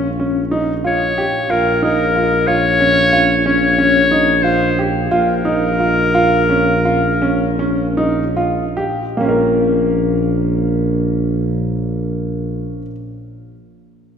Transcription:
Already playing: tuba A#1
0.20 grand piano C#4
0.51 grand piano D#4
0.84 grand piano F4, clarinet C#5
1.18 grand piano G4
1.49 tuba A#1, grand piano F4, clarinet A#4
1.83 grand piano D#4, clarinet A#4
2.16 grand piano F4
2.47 grand piano F4, clarinet C#5
2.80 grand piano C#4
3.13 grand piano F4
3.46 grand piano C#4, clarinet C#5
3.78 grand piano C#4
4.11 grand piano D#4
4.43 grand piano F4, clarinet C5
4.79 grand piano G4
5.11 tuba A#1, grand piano F4, clarinet A#4
5.45 grand piano D#4
5.80 grand piano F4
6.15 grand piano F4
6.49 grand piano C#4
6.85 grand piano F4
7.22 grand piano C#4
7.59 grand piano C#4
7.97 grand piano D#4
8.37 grand piano F4
8.77 grand piano G4
9.17 tuba A#1, grand piano A#3 C#4
9.25 grand piano F4 A#4

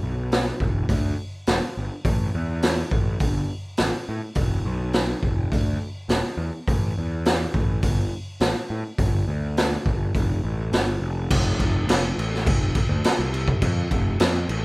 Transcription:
0.03 picked electric bass B1
0.32 snare, open hi-hat
0.60 picked electric bass E1, kick
0.89 picked electric bass D2, kick, open hi-hat
1.47 picked electric bass E1, snare, open hi-hat
1.77 picked electric bass G1
2.05 picked electric bass A1, kick, open hi-hat
2.35 picked electric bass E2
2.62 snare, open hi-hat
2.91 picked electric bass A1, kick
3.20 picked electric bass G1, kick, open hi-hat
3.77 picked electric bass A1, snare, open hi-hat
4.09 picked electric bass A2
4.35 picked electric bass E1, kick, open hi-hat
4.65 picked electric bass B1
4.93 snare, open hi-hat
5.23 picked electric bass E1, kick
5.52 picked electric bass D2, kick, open hi-hat
6.09 picked electric bass E1, snare, open hi-hat
6.37 picked electric bass E2
6.68 picked electric bass A1, kick, open hi-hat
6.98 picked electric bass E2
7.25 snare, open hi-hat
7.54 picked electric bass A1, kick
7.83 picked electric bass G1, kick, open hi-hat
8.40 picked electric bass A1, snare, open hi-hat
8.70 picked electric bass A2
8.98 picked electric bass G1, kick, open hi-hat
9.28 picked electric bass D2
9.57 snare, open hi-hat
9.86 picked electric bass G1, kick
10.15 picked electric bass F1, kick, open hi-hat
10.43 picked electric bass A1
10.72 picked electric bass G1, snare, open hi-hat
11.00 picked electric bass F1
11.31 picked electric bass F1, kick, crash
11.59 picked electric bass F1, kick, crash
11.87 picked electric bass F1, snare, crash
12.18 picked electric bass A1, crash
12.34 snare
12.46 picked electric bass F1, kick, crash
12.75 kick, crash
12.89 picked electric bass D2
13.04 snare, crash
13.19 picked electric bass C2
13.34 crash
13.48 kick
13.62 picked electric bass F2, kick, crash
13.91 picked electric bass F1, kick, crash
14.20 picked electric bass F2, snare, crash
14.49 picked electric bass A1, crash

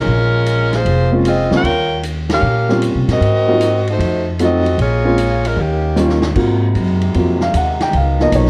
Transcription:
Already playing: saxophone section G#3 C#4 F4 A#4
0.06 upright bass A#1
0.46 hi-hat pedal, ride
0.73 saxophone section A#3 F4 G#4 C5, snare, ride
0.85 upright bass F1, ride
1.11 grand piano G#3 A#3 C4 C#4 F4
1.25 saxophone section C4 F4 G#4 D#5, hi-hat pedal, ride
1.50 upright bass C#2, grand piano G3 A#3 C4 C#4 F4, saxophone section C#5, snare
1.55 saxophone section F4 A#4 G5
1.63 upright bass D#2, ride
2.03 hi-hat pedal, ride
2.29 saxophone section C#4 G4 A#4 F5, snare, ride
2.42 upright bass A#2
2.69 grand piano G3 A#3 C4 C#4 F4, snare
2.82 hi-hat pedal, ride
2.95 upright bass C3
3.08 upright bass A#2, saxophone section C4 F#4 A#4 D#5, snare, ride
3.21 upright bass G#2, ride
3.48 grand piano F#3 A#3 C4 D#4 F4
3.61 hi-hat pedal, ride
3.88 saxophone section A3 D#4 F#4 C5, ride
3.99 upright bass F2, ride
4.39 grand piano F#3 A3 C4 D#4 F4, saxophone section C4 F#4 A4 D#5, hi-hat pedal, ride
4.66 ride
4.78 upright bass A#1, saxophone section A#3 F4 G#4 C#5, ride
5.05 grand piano G#3 A#3 C4 C#4 F4
5.18 hi-hat pedal, ride
5.45 saxophone section G#3 C#4 F4 A#4, ride
5.57 upright bass D#2, saxophone section D#3 A#3 C#4 G4
5.96 grand piano G3 A#3 C#4 D#4 F4, snare, hi-hat pedal
6.09 snare
6.22 snare
6.35 upright bass G#2, trombone section C3 G#3 D#4 A#4, grand piano A#3 C4 F4 F#4, kick, crash
6.75 upright bass F#2, hi-hat pedal, ride
7.02 ride
7.14 upright bass F2, grand piano F#3 A#3 C4 F4, ride
7.41 grand piano F5, snare
7.54 upright bass D#2, grand piano F#5, hi-hat pedal, ride
7.80 grand piano G5, snare, ride
7.93 upright bass C#2, trombone section B2 D#3, grand piano F5, ride
8.20 grand piano F3 A#3 B3 D#4 D#5, snare
8.32 upright bass B1, grand piano C#5, hi-hat pedal, ride
8.45 snare

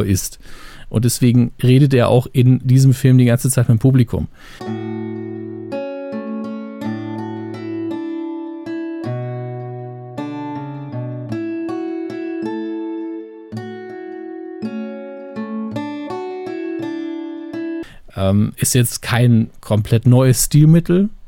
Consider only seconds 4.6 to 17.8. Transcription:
4.61 steel-string acoustic guitar F#4
4.66 steel-string acoustic guitar A2
5.72 steel-string acoustic guitar C#4, muted steel-string acoustic guitar stroke
6.12 steel-string acoustic guitar A3
6.44 steel-string acoustic guitar C#4
6.81 steel-string acoustic guitar A2 D4
7.18 steel-string acoustic guitar F#4
7.54 steel-string acoustic guitar E4
7.91 steel-string acoustic guitar D4, muted steel-string acoustic guitar stroke
8.66 steel-string acoustic guitar E4
9.04 steel-string acoustic guitar B2 F#4
10.17 steel-string acoustic guitar D3 D4
10.55 steel-string acoustic guitar C#3
10.92 steel-string acoustic guitar B2
11.29 steel-string acoustic guitar A2 E4
11.69 steel-string acoustic guitar F#4
12.10 steel-string acoustic guitar E4
12.42 steel-string acoustic guitar A3 A4
13.52 steel-string acoustic guitar A2
13.57 steel-string acoustic guitar F#4
13.89 steel-string acoustic guitar E4
14.62 steel-string acoustic guitar A3 C#4
15.36 steel-string acoustic guitar A3
15.71 steel-string acoustic guitar A2
15.76 steel-string acoustic guitar D4
16.10 steel-string acoustic guitar F#4
16.46 steel-string acoustic guitar E4
16.79 steel-string acoustic guitar D3 D4
17.53 steel-string acoustic guitar E4

